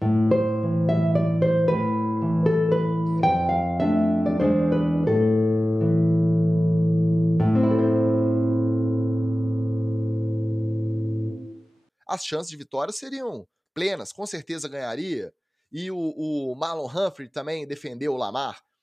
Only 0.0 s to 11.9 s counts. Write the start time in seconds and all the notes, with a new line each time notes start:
0.02 A2
0.31 C5
0.63 E3
0.89 E5
1.15 D5
1.42 C5
1.68 A2 B4
2.22 E3
2.46 A4
2.72 B4
3.23 F2 G5
3.49 F5
3.80 A3 D4 E5
4.26 D5
4.40 E2 G#3 D4 C5
4.72 B4
5.07 A2 A4
5.81 E3
7.40 A2
7.55 C4
7.63 E4
7.71 A4
7.79 C5